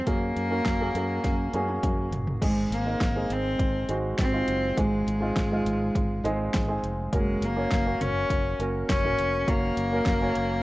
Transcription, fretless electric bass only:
0.07 0.31 F#2 medium
0.36 0.60 F#2 medium
0.66 0.90 F#2 medium
0.94 1.19 F#2 medium
1.24 1.48 F#2 medium
1.53 1.78 F#2 medium
1.83 2.07 F#2 medium
2.11 2.36 F#1 medium
2.42 2.66 G#1 medium
2.70 2.95 G#1 medium
3.00 3.25 G#1 medium
3.30 3.54 G#1 medium
3.59 3.83 G#1 medium
3.89 4.13 G#1 medium
4.18 4.42 G#1 medium
4.48 4.72 F#1 medium
4.77 5.01 G#1 medium
5.06 5.30 G#1 medium
5.36 5.60 G#1 medium
5.65 5.89 G#1 medium
5.95 6.19 G#1 medium
6.24 6.48 G#1 medium
6.54 6.78 G#1 medium
6.83 7.07 F1 medium
7.13 7.37 F#1 medium
7.41 7.66 F#1 medium
7.71 7.95 F#1 medium
8.01 8.25 F#1 medium
8.30 8.54 F#1 medium
8.59 8.83 F#1 medium
8.89 9.13 F#1 medium
9.19 9.43 F1 medium
9.48 9.72 F#1 medium
9.77 10.01 F#1 medium
10.06 10.30 F#1 medium
10.36 10.60 F#1 medium

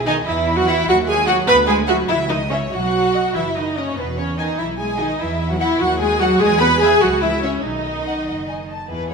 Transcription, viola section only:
0.06 0.14 D#4 loud
0.26 0.56 E4 medium
0.57 0.67 F#4 loud
0.68 0.88 E4 loud
0.89 0.96 F#4 loud
1.08 1.27 G#4 loud
1.27 1.35 F#4 loud
1.47 1.55 B4 loud
1.68 1.76 G#4 loud
1.88 1.96 F#4 loud
2.09 2.17 E4 loud
2.29 2.37 D#4 medium
2.50 2.58 C#4 medium
2.72 3.33 F#4 medium
3.35 3.56 E4 medium
3.56 3.76 D#4 medium
3.78 3.98 C#4 medium
3.98 4.06 B3 medium
4.18 4.38 C#4 medium
4.38 4.58 D#4 medium
4.59 4.79 E4 medium
4.80 4.99 G#4 medium
5.00 5.20 D#4 medium
5.20 5.50 E4 medium
5.52 5.61 F#4 medium
5.59 5.79 E4 loud
5.79 5.99 F#4 loud
5.99 6.19 G#4 loud
6.20 6.40 F#4 loud
6.40 6.60 G#4 loud
6.61 6.81 B4 loud
6.80 7.00 G#4 loud
7.02 7.22 F#4 loud
7.21 7.42 E4 medium
7.43 7.64 C#4 medium
7.63 8.69 D#4 medium
8.91 9.09 E3 soft
8.91 9.09 B3 soft

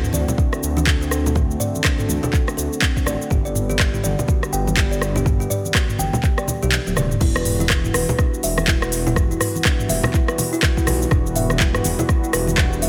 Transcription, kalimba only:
0.14 0.27 D5 medium
0.38 0.52 D4 medium
0.53 0.62 A4 medium
0.77 0.86 D4 loud
1.01 1.07 D4 medium
1.11 1.25 A4 medium
1.35 1.49 C4 medium
1.60 1.73 D5 medium
1.84 1.98 D4 medium
1.99 2.08 A4 medium
2.23 2.32 D4 loud
2.48 2.53 D4 medium
2.57 2.71 A4 medium
2.82 2.95 C4 medium
3.06 3.19 D5 medium
3.30 3.45 G4 medium
3.45 3.54 D5 medium
3.70 3.79 G4 loud
3.94 3.99 G4 medium
4.04 4.18 D5 medium
4.28 4.41 F#4 medium
4.53 4.66 G5 medium
4.77 4.91 G4 medium
4.91 5.01 D5 medium
5.16 5.25 G4 loud
5.40 5.46 G4 medium
5.50 5.64 D5 medium
5.75 5.88 F#4 medium
5.99 6.12 G5 medium
6.24 6.37 G4 medium
6.38 6.47 D5 medium
6.63 6.71 G4 loud
6.87 6.92 G4 medium
6.97 7.11 D5 medium
7.21 7.35 E4 medium
7.36 7.45 B4 medium
7.60 7.69 E4 loud
7.85 7.90 E4 medium
7.94 8.08 B4 medium
8.19 8.32 D4 medium
8.44 8.57 E5 medium
8.68 8.82 E4 medium
8.83 8.91 B4 medium
9.07 9.16 E4 loud
9.31 9.36 E4 medium
9.41 9.55 B4 medium
9.65 9.78 D4 medium
9.90 10.03 E5 medium
10.14 10.28 E4 medium
10.29 10.37 B4 medium
10.53 10.62 E4 loud
10.77 10.83 E4 medium
10.87 11.01 B4 medium
11.12 11.25 D4 medium
11.36 11.49 E5 medium
11.60 11.74 E4 medium
11.75 11.84 B4 medium
11.99 12.08 E4 loud
12.24 12.29 E4 medium
12.34 12.47 B4 medium
12.58 12.71 D4 medium
12.82 12.89 E5 medium

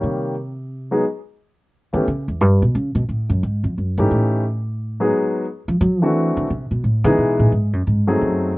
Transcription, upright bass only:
0.03 1.01 C3 medium
1.93 2.05 D#3 medium
2.08 2.27 C#3 medium
2.28 2.41 E2 medium
2.41 2.62 G2 medium
2.62 2.74 B2 medium
2.75 2.94 C#3 medium
2.95 3.07 B2 medium
3.09 3.29 A2 medium
3.30 3.42 F#2 medium
3.43 3.63 G#2 medium
3.64 3.76 F2 medium
3.78 3.97 F#2 medium
3.98 4.10 G#2 medium
4.11 5.09 A2 medium
5.68 5.80 F3 medium
5.81 6.02 F#3 loud
6.02 6.16 D#3 loud
6.16 6.36 E3 medium
6.37 6.49 D3 medium
6.50 6.70 C3 medium
6.71 6.83 B2 medium
6.84 7.04 A2 medium
7.04 7.16 C#3 loud
7.18 7.39 B2 medium
7.39 7.51 A2 medium
7.52 7.73 G#2 medium
7.73 7.85 F#2 medium
7.87 8.07 G#2 medium
8.07 8.19 G2 medium
8.21 8.52 F#2 medium

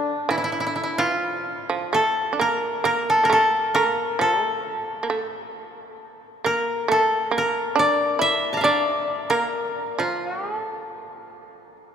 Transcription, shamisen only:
0.00 0.24 D3 soft
0.29 0.72 E3 medium
0.72 0.95 D3 medium
0.99 1.15 E3 soft
1.15 1.65 F3 soft
1.70 1.91 F3 medium
1.93 2.29 A3 medium
2.33 2.39 D4 soft
2.40 2.81 A#3 medium
2.84 3.19 A#3 medium
3.23 3.29 A#3 soft
3.30 3.71 A3 medium
3.75 4.16 A#3 medium
4.19 4.45 F3 medium
4.45 4.97 A3 medium
5.03 5.09 A#3 soft
5.10 5.51 A3 medium
6.44 6.85 A#3 medium
6.88 7.29 A3 medium
7.31 7.72 A#3 medium
7.76 8.16 D4 medium
8.19 8.60 E4 medium
8.64 9.26 D4 medium
9.30 9.94 A#3 medium
9.99 10.56 F3 medium
10.56 11.76 A3 medium

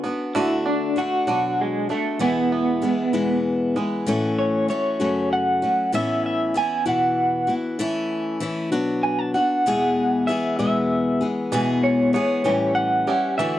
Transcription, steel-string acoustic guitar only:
0.04 0.35 B3 soft
0.04 0.35 D4 soft
0.04 0.35 F#4 medium
0.35 0.95 D3 medium
0.35 0.96 A3 medium
0.35 0.97 D4 medium
0.35 0.98 F#4 medium
0.96 1.27 D3 medium
0.96 1.28 A3 medium
0.96 1.27 D4 medium
0.96 1.26 F#4 medium
1.27 1.91 B2 medium
1.27 1.90 F#3 medium
1.27 1.89 D4 medium
1.27 1.88 F#4 medium
1.89 2.20 A3 soft
1.89 2.20 D4 soft
1.89 2.20 F#4 soft
2.19 2.82 E2 medium
2.19 2.82 B2 medium
2.19 2.80 E3 medium
2.19 2.81 G#3 medium
2.19 2.82 B3 medium
2.19 2.83 E4 medium
2.82 3.13 E3 medium
2.82 3.13 G#3 medium
2.82 3.13 B3 medium
2.82 3.12 E4 medium
3.13 3.77 E2 medium
3.13 3.76 B2 medium
3.13 3.76 E3 medium
3.13 3.76 G#3 medium
3.13 3.75 B3 medium
3.13 3.75 E4 medium
3.76 4.06 E3 soft
3.76 4.07 G#3 soft
3.76 4.07 B3 soft
3.76 4.07 E4 medium
4.06 4.69 A2 medium
4.06 4.67 E3 medium
4.06 4.69 A3 medium
4.06 4.69 C#4 medium
4.06 4.70 F#4 loud
4.68 5.00 E3 medium
4.68 5.00 A3 medium
4.68 4.99 C#4 medium
4.68 4.99 F#4 medium
5.00 5.63 F#2 medium
5.00 5.63 C#3 medium
5.00 5.63 F#3 medium
5.00 5.63 A3 medium
5.00 5.62 C#4 medium
5.00 5.61 F#4 medium
5.62 5.93 F#3 soft
5.62 5.93 A3 soft
5.62 5.93 C#4 soft
5.62 5.93 F#4 medium
5.92 6.55 A2 medium
5.92 6.53 E3 medium
5.92 6.54 B3 medium
5.92 6.55 C#4 medium
5.92 6.55 E4 medium
6.54 6.86 E3 medium
6.54 6.85 B3 medium
6.54 6.85 C#4 medium
6.54 6.84 E4 medium
6.86 7.49 E2 medium
6.86 7.49 B2 medium
6.86 7.49 E3 medium
6.86 7.48 B3 medium
6.86 7.47 E4 medium
6.86 7.46 F#4 medium
7.47 7.78 E3 soft
7.47 7.79 B3 soft
7.47 7.79 E4 soft
7.47 7.79 F#4 medium
7.79 8.39 E3 medium
7.79 8.40 A3 loud
7.79 8.41 C#4 loud
7.79 8.42 E4 loud
8.40 8.72 E3 medium
8.40 8.72 A3 medium
8.40 8.72 C#4 medium
8.40 8.71 E4 medium
8.72 9.35 B2 medium
8.72 9.35 F#3 medium
8.72 9.37 B3 medium
8.72 9.34 D4 medium
8.72 9.33 F#4 medium
9.34 9.66 B3 soft
9.34 9.66 D4 soft
9.34 9.65 F#4 medium
9.66 10.28 E2 medium
9.66 10.28 B2 medium
9.66 10.27 E3 medium
9.66 10.27 G#3 medium
9.66 10.28 B3 medium
9.66 10.29 G#4 medium
10.28 10.58 E3 medium
10.28 10.58 G#3 medium
10.28 10.58 B3 medium
10.28 10.58 G#4 medium
10.59 11.22 E2 medium
10.59 11.22 B2 medium
10.59 11.23 E3 medium
10.59 11.21 G#3 medium
10.59 11.20 B3 medium
10.59 11.19 G#4 medium
11.21 11.51 E3 soft
11.21 11.52 G#3 soft
11.21 11.52 B3 soft
11.21 11.52 G#4 soft
11.52 12.14 E2 medium
11.52 12.14 B2 medium
11.52 12.13 E3 medium
11.52 12.13 G#3 loud
11.52 12.14 B3 medium
11.52 12.15 G#4 medium
12.13 12.45 E3 medium
12.13 12.45 G#3 medium
12.13 12.44 B3 medium
12.13 12.44 G#4 medium
12.44 13.08 A2 medium
12.44 13.08 E3 medium
12.44 13.08 G3 medium
12.44 13.07 C#4 medium
12.44 13.06 G4 medium
13.07 13.39 G3 soft
13.07 13.39 C#4 soft
13.07 13.38 G4 medium
13.39 13.58 D3 medium
13.39 13.58 E3 medium
13.39 13.58 A3 medium
13.39 13.58 D4 medium
13.39 13.58 F#4 medium

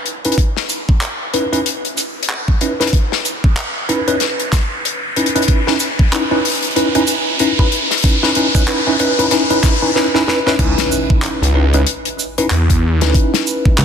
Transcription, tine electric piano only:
0.25 0.38 C#4 medium
0.25 0.38 D#4 medium
0.25 0.38 E4 medium
0.25 0.38 B4 medium
1.34 1.44 C#4 medium
1.34 1.44 D#4 medium
1.34 1.44 E4 medium
1.34 1.44 B4 medium
1.53 1.60 C#4 medium
1.53 1.60 D#4 medium
1.53 1.60 E4 medium
1.53 1.60 B4 loud
2.61 2.72 C#4 medium
2.61 2.72 D#4 medium
2.61 2.72 E4 medium
2.61 2.72 B4 medium
2.80 2.87 C#4 medium
2.80 2.87 D#4 medium
2.80 2.87 E4 medium
2.80 2.87 B4 loud
3.89 3.99 C#4 medium
3.89 3.99 D#4 medium
3.89 3.99 E4 medium
3.89 3.99 B4 medium
4.08 4.15 C#4 medium
4.08 4.15 D#4 medium
4.08 4.15 E4 medium
4.08 4.15 B4 loud
5.16 5.27 C#4 medium
5.16 5.27 D#4 medium
5.16 5.27 E4 medium
5.16 5.27 B4 medium
5.35 5.43 C#4 loud
5.35 5.43 D#4 medium
5.35 5.43 E4 medium
5.35 5.43 B4 loud
5.48 5.59 C#4 medium
5.48 5.59 D#4 medium
5.48 5.59 E4 medium
5.48 5.59 B4 medium
5.67 5.74 C#4 medium
5.67 5.74 D#4 medium
5.67 5.74 E4 medium
5.67 5.74 B4 loud
6.12 6.23 C#4 medium
6.12 6.23 D#4 medium
6.12 6.23 E4 medium
6.12 6.23 B4 medium
6.31 6.38 C#4 loud
6.31 6.38 D#4 medium
6.31 6.38 E4 medium
6.31 6.38 B4 loud
6.76 6.87 C#4 medium
6.76 6.87 D#4 medium
6.76 6.87 E4 medium
6.76 6.87 B4 loud
6.95 7.02 C#4 loud
6.95 7.02 D#4 medium
6.95 7.02 E4 medium
6.95 7.02 B4 loud
7.40 7.50 C#4 medium
7.40 7.50 D#4 medium
7.40 7.50 E4 medium
7.40 7.50 B4 medium
7.59 7.66 C#4 loud
7.59 7.66 D#4 medium
7.59 7.66 E4 medium
7.59 7.66 B4 loud
8.04 8.14 C#4 medium
8.04 8.14 D#4 medium
8.04 8.14 E4 medium
8.04 8.14 B4 medium
8.23 8.30 C#4 loud
8.23 8.30 D#4 medium
8.23 8.30 E4 medium
8.23 8.30 B4 loud
8.36 8.46 C#4 medium
8.36 8.46 D#4 medium
8.36 8.46 E4 medium
8.36 8.46 B4 medium
8.55 8.62 C#4 loud
8.55 8.62 D#4 medium
8.55 8.62 E4 loud
8.55 8.62 B4 loud
8.68 8.78 C#4 medium
8.68 8.78 D#4 medium
8.68 8.78 E4 medium
8.68 8.78 B4 loud
8.87 8.94 C#4 loud
8.87 8.94 D#4 medium
8.87 8.94 E4 medium
8.87 8.94 B4 loud
9.00 9.10 C#4 medium
9.00 9.10 D#4 medium
9.00 9.10 E4 medium
9.00 9.10 B4 medium
9.19 9.26 C#4 loud
9.19 9.26 D#4 medium
9.19 9.26 E4 loud
9.19 9.26 B4 loud
9.31 9.42 C#4 medium
9.31 9.42 D#4 medium
9.31 9.42 E4 medium
9.31 9.42 B4 loud
9.50 9.57 C#4 loud
9.50 9.58 D#4 medium
9.50 9.57 E4 loud
9.50 9.57 B4 loud
9.63 9.74 C#4 medium
9.63 9.74 E4 medium
9.63 9.74 B4 loud
9.82 9.89 C#4 loud
9.82 9.89 D#4 loud
9.82 9.89 E4 medium
9.82 9.89 B4 loud
9.95 10.06 C#4 medium
9.95 10.06 D#4 medium
9.95 10.06 E4 medium
9.95 10.06 B4 loud
10.14 10.21 C#4 loud
10.14 10.21 D#4 medium
10.14 10.21 E4 loud
10.14 10.21 B4 loud
10.28 10.38 C#4 medium
10.28 10.38 D#4 medium
10.28 10.38 E4 medium
10.28 10.38 B4 loud
10.46 10.53 C#4 loud
10.46 10.53 D#4 medium
10.46 10.53 E4 medium
10.46 10.53 B4 loud
10.59 11.50 C#4 loud
10.59 11.50 D#4 medium
10.59 11.50 E4 medium
10.59 11.50 B4 loud
11.55 11.65 C#4 medium
11.55 11.65 D#4 medium
11.55 11.65 E4 medium
11.55 11.65 B4 medium
11.74 11.81 C#4 loud
11.74 11.81 D#4 medium
11.74 11.81 E4 medium
11.74 11.81 B4 loud
12.38 12.45 C#4 medium
12.38 12.45 D#4 medium
12.38 12.45 E4 medium
12.38 12.45 B4 medium
13.02 13.85 C#4 medium
13.02 13.85 D#4 medium
13.02 13.85 E4 medium
13.02 13.85 B4 loud

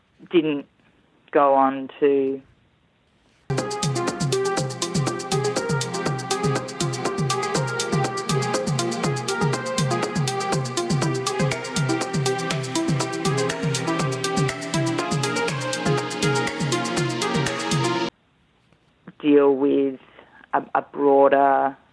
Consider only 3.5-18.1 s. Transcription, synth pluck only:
3.58 3.67 C5 medium
3.96 4.01 F4 medium
4.32 4.38 G4 loud
4.45 4.50 G#4 medium
4.57 4.66 C5 loud
4.82 4.94 F4 loud
5.07 5.16 F4 loud
5.32 5.37 G4 loud
5.45 5.53 G#4 loud
5.56 5.65 C5 loud
5.94 5.99 F4 medium
6.31 6.36 G4 loud
6.44 6.49 G#4 medium
6.56 6.64 C5 loud
6.81 6.93 F4 loud
7.05 7.14 F4 loud
7.30 7.35 G4 loud
7.43 7.51 G#4 loud
7.55 7.64 C5 loud
7.92 7.97 F4 medium
8.29 8.35 G4 loud
8.42 8.47 G#4 medium
8.54 8.63 C5 loud
8.79 8.91 F4 loud
9.04 9.12 F4 loud
9.28 9.34 G4 loud
9.41 9.49 G#4 loud
9.53 9.62 C5 loud
9.91 9.96 F4 medium
10.28 10.33 G4 loud
10.40 10.45 G#4 medium
10.52 10.61 C5 loud
10.77 10.89 F4 loud
11.02 11.11 E4 loud
11.27 11.32 G4 loud
11.39 11.48 C5 loud
11.51 11.60 E5 loud
11.89 11.94 E4 medium
12.01 12.06 C5 medium
12.26 12.31 G4 loud
12.51 12.59 E5 loud
12.76 12.88 E4 loud
13.00 13.09 E4 loud
13.25 13.30 G4 loud
13.38 13.46 C5 loud
13.50 13.59 E5 loud
13.87 13.92 E4 medium
13.99 14.05 C5 medium
14.24 14.29 G4 loud
14.49 14.58 E5 loud
14.74 14.86 E4 loud
14.99 15.07 F4 loud
15.23 15.29 G#4 loud
15.36 15.45 A#4 loud
15.48 15.57 C#5 loud
15.86 15.91 F4 medium
15.98 16.03 A#4 medium
16.23 16.28 G#4 loud
16.47 16.56 C#5 loud
16.72 16.84 F4 loud
16.97 17.06 F4 loud
17.22 17.27 G#4 loud
17.35 17.43 A#4 loud
17.47 17.55 C#5 loud
17.84 17.89 F4 medium

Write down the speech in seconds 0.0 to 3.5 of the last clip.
didn't go on to